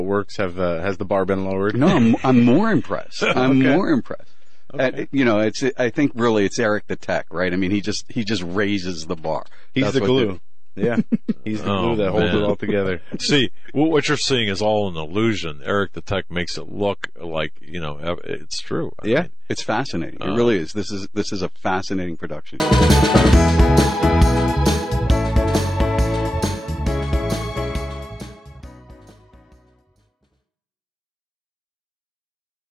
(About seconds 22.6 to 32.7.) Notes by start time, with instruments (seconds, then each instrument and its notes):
Already playing: tenor saxophone D#3, tonewheel organ F#4 B4 D#5 F#5, string section B4 B5
22.71 fingered electric bass B1, snare
22.80 fingered electric bass D#2, snare
22.89 fingered electric bass C#2, string section A4 A5, snare, tambourine
23.03 snare
23.13 fingered electric bass B1, upright piano D#3 F#3 B3 D#4, snare
23.24 fingered electric bass B1, snare
23.32 fingered electric bass E2, tonewheel organ G#3 B3 E4 G#4, upright piano G#3 B3 E4, string section E4 B4 G#5, kick, crash, tambourine
23.47 snare
23.58 upright piano G#3 B3 E4, kick, closed hi-hat
23.68 fingered electric bass C#2
23.77 snare, closed hi-hat, tambourine
24.02 fingered electric bass D#2, upright piano G#3 B3 E4, closed hi-hat
24.12 fingered electric bass E2
24.21 fingered electric bass B1, kick, closed hi-hat, tambourine
24.35 snare
24.48 closed hi-hat
24.56 fingered electric bass C#2
24.65 fingered electric bass D#2, snare, closed hi-hat, tambourine
24.91 fingered electric bass B1, closed hi-hat
25.01 fingered electric bass A#1
25.10 fingered electric bass A1, upright piano A3 C#4 E4, tonewheel organ A3 C#4 A4, string section E4 C#5 A5, kick, closed hi-hat, tambourine
25.24 snare
25.36 upright piano A3 C#4 E4, kick, closed hi-hat
25.45 fingered electric bass F#1, snare
25.54 snare, closed hi-hat, tambourine
25.80 fingered electric bass G#1, upright piano A3 C#4 E4, kick, closed hi-hat
25.99 fingered electric bass A1, kick, closed hi-hat, tambourine
26.12 snare
26.25 closed hi-hat
26.33 fingered electric bass E1
26.42 fingered electric bass F#1, snare, closed hi-hat, tambourine
26.68 fingered electric bass D#2, closed hi-hat
26.78 fingered electric bass D2
26.86 fingered electric bass C#2, upright piano G#3 C#4 E4, tonewheel organ G#3 E4 G#4, string section G#4 E5 C#6, kick, closed hi-hat, tambourine
27.01 snare
27.12 upright piano G#3 C#4 E4, kick, closed hi-hat
27.22 fingered electric bass A1
27.30 snare, closed hi-hat, tambourine
27.56 fingered electric bass B1, upright piano G#3 C#4 E4, closed hi-hat
27.75 fingered electric bass C#2, kick, closed hi-hat, tambourine
27.89 snare
28.02 closed hi-hat
28.10 fingered electric bass A1
28.20 fingered electric bass B1, snare, closed hi-hat, tambourine
28.45 fingered electric bass C#2, closed hi-hat
28.55 fingered electric bass C2
28.62 fingered electric bass B1, tonewheel organ B3 C#4 D#4 F#4, upright piano B3 C#4 D#4, string section F#4 D#5 B5, kick, closed hi-hat, tambourine
28.88 upright piano B3 C#4 D#4, kick, closed hi-hat
28.99 fingered electric bass G#1, snare
29.07 snare, closed hi-hat, tambourine
29.33 fingered electric bass A1, upright piano B3 C#4 D#4, kick, closed hi-hat
29.52 fingered electric bass B1, kick, closed hi-hat, tambourine
29.66 snare
29.78 closed hi-hat
29.87 fingered electric bass F#1
29.95 fingered electric bass G#1, snare, tambourine
30.21 fingered electric bass C#2, snare
30.30 fingered electric bass C2, snare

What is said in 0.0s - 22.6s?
it works, have, uh, has the bar been lowered? No, I'm, I'm more impressed. I'm okay. more impressed. Okay. you know, it's I think really it's Eric the Tech, right? I mean, he just he just raises the bar. He's That's the glue. Yeah, he's the glue oh, that holds man. it all together. See, what you're seeing is all an illusion. Eric the Tech makes it look like you know it's true. I yeah, mean, it's fascinating. Uh, it really is. This is this is a fascinating production